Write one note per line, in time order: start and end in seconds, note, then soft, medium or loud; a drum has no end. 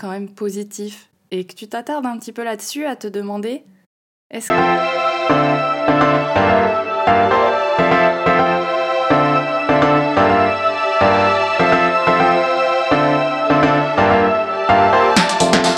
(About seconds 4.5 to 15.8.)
4.50 5.79 F4 medium
4.50 5.79 C5 medium
4.50 7.53 E5 medium
4.50 5.79 G5 medium
4.50 7.53 E6 medium
4.58 4.72 F3 medium
4.58 4.72 C4 medium
4.58 4.72 F4 medium
4.58 4.72 A4 medium
4.58 4.72 G5 medium
5.29 5.52 D3 medium
5.29 5.52 C4 medium
5.29 5.52 F4 medium
5.29 5.52 A4 medium
5.29 5.52 D5 medium
5.40 6.83 D4 medium
5.73 6.83 A4 medium
5.84 6.83 E5 medium
5.88 5.99 D3 medium
5.88 5.99 C4 medium
5.88 5.99 F4 medium
5.88 5.99 A4 medium
5.88 5.99 D5 medium
6.01 6.15 D3 medium
6.01 6.15 C4 medium
6.01 6.15 F4 medium
6.01 6.15 A4 medium
6.01 6.15 D5 loud
6.36 6.47 G2 medium
6.36 6.47 A#3 medium
6.36 6.47 F4 medium
6.36 6.47 G4 medium
6.36 8.22 G4 medium
6.36 6.47 D5 medium
6.49 6.62 G2 medium
6.49 6.62 A#3 medium
6.49 6.62 F4 medium
6.49 6.62 G4 medium
6.49 6.62 F5 medium
6.90 8.22 D5 medium
6.90 8.22 A5 medium
7.07 7.22 G2 medium
7.07 7.22 A#3 medium
7.07 7.22 F4 medium
7.07 7.22 G4 medium
7.07 7.22 F5 medium
7.31 7.46 A#3 medium
7.31 7.46 F4 medium
7.31 7.46 G4 medium
7.31 7.46 C5 medium
7.55 9.60 F4 medium
7.55 15.15 E5 medium
7.55 15.15 E6 medium
7.79 7.89 F3 medium
7.79 7.89 C4 medium
7.79 7.89 F4 medium
7.79 7.89 A4 medium
7.79 7.89 E5 medium
7.91 8.05 F3 medium
7.91 8.05 C4 medium
7.91 8.05 F4 medium
7.91 8.05 A4 medium
7.91 9.60 C5 medium
7.91 8.05 E5 medium
8.26 8.37 F3 medium
8.26 8.37 C4 medium
8.26 8.37 F4 medium
8.26 8.37 A4 medium
8.26 8.37 E5 medium
8.30 9.60 G5 medium
8.39 8.53 F3 medium
8.39 8.53 C4 medium
8.39 8.53 F4 medium
8.39 8.53 A4 medium
8.39 8.53 G5 medium
9.10 9.33 D3 medium
9.10 9.33 C4 medium
9.10 9.33 F4 medium
9.10 9.33 A4 medium
9.10 9.33 D5 medium
9.21 10.64 D4 medium
9.65 10.64 A4 medium
9.65 10.64 E5 medium
9.69 9.80 D3 medium
9.69 9.80 C4 medium
9.69 9.80 F4 medium
9.69 9.80 A4 medium
9.69 9.80 D5 medium
9.82 9.95 D3 medium
9.82 9.96 C4 medium
9.82 9.96 F4 medium
9.82 9.96 A4 medium
9.82 9.96 D5 loud
10.17 10.28 G2 medium
10.17 10.28 A#3 medium
10.17 10.28 F4 medium
10.17 12.03 G4 medium
10.17 10.28 G4 medium
10.17 10.28 D5 medium
10.30 10.43 G2 medium
10.30 10.43 A#3 medium
10.30 10.43 F4 medium
10.30 10.43 G4 medium
10.30 12.03 D5 medium
10.30 10.43 F5 medium
10.71 12.03 A5 medium
11.01 11.24 G2 medium
11.01 11.24 A#3 medium
11.01 11.24 F4 medium
11.01 11.24 G4 medium
11.01 11.24 D5 medium
11.36 13.41 F4 medium
11.59 11.70 F3 medium
11.59 11.70 C4 medium
11.59 11.70 F4 medium
11.59 11.70 A4 medium
11.59 13.41 C5 medium
11.59 11.70 E5 medium
11.72 11.86 F3 medium
11.72 11.86 C4 medium
11.72 11.86 F4 medium
11.72 11.86 A4 medium
11.72 11.86 E5 loud
12.07 12.18 F3 medium
12.07 12.18 C4 medium
12.07 12.18 F4 medium
12.07 12.18 A4 medium
12.07 12.18 E5 medium
12.07 13.41 G5 medium
12.20 12.34 F3 medium
12.20 12.34 C4 medium
12.20 12.34 F4 medium
12.20 12.34 A4 medium
12.20 12.34 G5 medium
12.91 13.14 D3 medium
12.91 13.14 C4 medium
12.91 13.14 F4 medium
12.91 13.14 A4 medium
12.91 13.14 D5 medium
13.02 14.45 D4 medium
13.46 14.45 A4 medium
13.46 14.45 E5 medium
13.50 13.61 D3 medium
13.50 13.61 C4 medium
13.50 13.61 F4 medium
13.50 13.61 A4 medium
13.50 13.61 D5 medium
13.63 13.76 D3 medium
13.63 13.76 C4 medium
13.63 13.76 F4 medium
13.63 13.76 A4 medium
13.63 13.76 D5 loud
13.97 14.08 G2 medium
13.97 14.08 A#3 medium
13.97 14.08 F4 medium
13.97 14.08 G4 medium
13.97 15.77 G4 medium
13.97 14.08 D5 medium
14.10 14.24 G2 medium
14.10 14.24 A#3 medium
14.10 14.24 F4 medium
14.10 14.24 G4 medium
14.10 14.24 F5 medium
14.52 15.77 D5 medium
14.52 15.77 A5 medium
14.69 14.84 G2 medium
14.69 14.84 A#3 medium
14.69 14.84 F4 medium
14.69 14.84 G4 medium
14.69 14.84 F5 medium
14.93 15.08 A#3 medium
14.93 15.08 F4 medium
14.93 15.08 G4 medium
14.93 15.08 C5 medium
15.16 15.46 F1 loud
15.16 15.77 F4 medium
15.16 15.77 E5 medium
15.16 15.77 E6 medium
15.16 snare soft
15.16 closed hi-hat medium
15.16 tambourine medium
15.29 snare soft
15.29 closed hi-hat medium
15.40 15.51 F3 medium
15.40 15.51 C4 medium
15.40 15.51 F4 medium
15.40 15.51 A4 medium
15.40 15.51 E5 medium
15.40 open hi-hat medium
15.40 tambourine medium
15.53 15.60 F1 loud
15.53 15.67 F3 medium
15.53 15.67 C4 medium
15.53 15.67 F4 medium
15.53 15.67 A4 medium
15.53 15.67 E5 loud
15.53 snare soft
15.53 closed hi-hat medium
15.64 snare loud
15.64 closed hi-hat soft
15.64 tambourine medium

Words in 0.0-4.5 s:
quand même positif, et que tu t'attardes un petit peu là-dessus à te demander est-ce